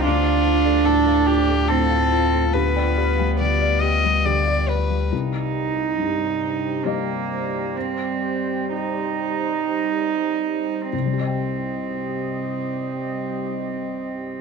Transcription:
<<
  \new Staff \with { instrumentName = "Violin" } { \time 3/4 \key c \dorian \tempo 4 = 69 f'4 a'8 g'8 a'4 | b'4 d''8 ees''8 d''8 b'8 | r2. | r2. |
r2. | }
  \new Staff \with { instrumentName = "Synth pluck" } { \time 3/4 \key c \dorian d'16 d''16 a'16 d''16 d'16 a'16 d''16 f'16 d'16 a'16 a'16 r16 | g'16 g''16 d''16 g''16 g'16 d''16 g''16 b'16 g'16 d''16 d''16 r16 | r2. | r2. |
r2. | }
  \new Staff \with { instrumentName = "Ambient pad" } { \time 3/4 \key c \dorian << { f''2.~ | f''2. | c''2.~ | c''2. |
ees''2. | } \\ { <a f'>2. | <g g'>2. | <g g'>2.~ | <g g'>2. |
<g g'>2. | } >> }
  \new Staff \with { instrumentName = "Cello" } { \time 3/4 \key c \dorian d'2 c'4 | b2~ b8 r8 | ees'2 bes4 | c'4 ees'2 |
c'2. | }
  \new Staff \with { instrumentName = "Felt piano" } { \time 3/4 \key c \dorian d,16 f''16 f'16 a16 a,16 f''16 f'16 a16 a,16 f''16 f'16 a16 | d,16 d''16 g'16 g16 d16 d''16 g'16 g16 d16 d''16 g'16 g16 | c,4 g,4 <g g' ees''>4~ | <g g' ees''>2. |
<c, c g g' ees'' g''>2. | }
  \new Staff \with { instrumentName = "Sub bass" } { \clef bass \time 3/4 \key c \dorian d,2.~ | d,2. | r2. | r2. |
r2. | }
>>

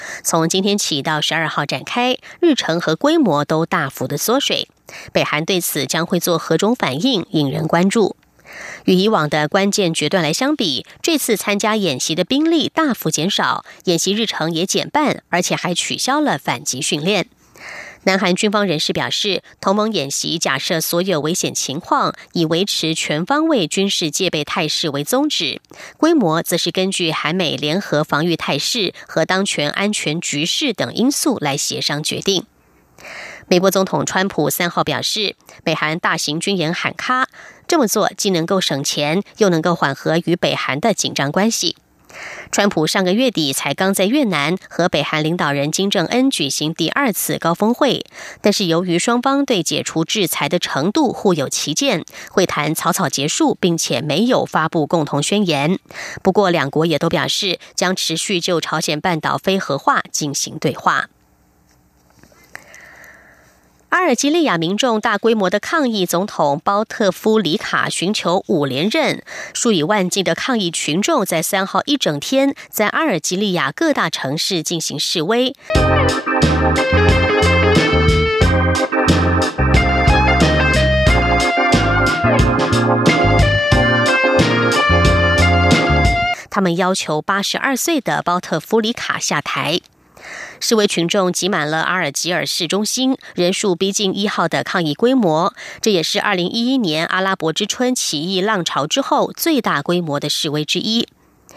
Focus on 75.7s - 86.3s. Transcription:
<<
  \new Staff \with { instrumentName = "Lead electric guitar" } { \time 4/4 \key f \mixolydian \tempo 4 = 90 ees''8 r4 c''16 aes'16 c''16 aes'16 c''16 aes'16 a'4 | r2 f''8 aes''16 f''16 ees''16 c''16 ees''8 | f''2 r4 f''8 d''8~ | d''8 c''8 bes'8 d''4 f''8 f''4 | }
  \new Staff \with { instrumentName = "Tonewheel organ" } { \time 4/4 \key f \mixolydian <c' ees' g' a'>8. <c' ees' g' a'>8. r16 <c' ees' g' a'>4.~ <c' ees' g' a'>16 r8 | <c' ees' g' c''>8. <c' ees' g' a'>8. r16 <c' ees' g' a'>4.~ <c' ees' g' a'>16 r8 | <c' d' f' aes'>8. <c' d' f' g'>8. r16 <c' d' f' aes'>4.~ <c' d' f' aes'>16 r8 | <c' d' f' g'>8. <c' d' f' aes'>8. r16 <c' d' f' aes'>4.~ <c' d' f' aes'>16 r8 | }
  \new Staff \with { instrumentName = "Fingered electric bass" } { \clef bass \time 4/4 \key f \mixolydian f,,8 r8 ees,8 r16 f,8 r16 f,8 r16 ees,8 r16 | f,8 r8 f,8 r16 c,8. c,8 d,8 c,8 | bes,,8 r8 aes,,8 r16 bes,8 r16 bes,8 r16 aes,,8 r16 | bes,8 r8 bes,8 r16 f,8. f,8 r16 d,16 r8 | }
  \new DrumStaff \with { instrumentName = "Drums" } \drummode { \time 4/4 <hh bd>8 hh8 <hh sn>8 hh8 <hh bd>8 hh8 <hh sn>8 <hh bd sn>8 | <hh bd>8 hh8 <hh sn>8 hh8 <hh bd>8 <hh bd>8 <hh sn>8 <hh sn>8 | <hh bd>8 hh8 <hh sn>8 <hh sn>8 <hh bd>16 sn16 hh8 <hh sn>8 <hh bd>8 | <hh bd>8 hh8 <hh sn>8 hh8 <hh bd>8 hh8 <hh sn>8 <hh bd>8 | }
>>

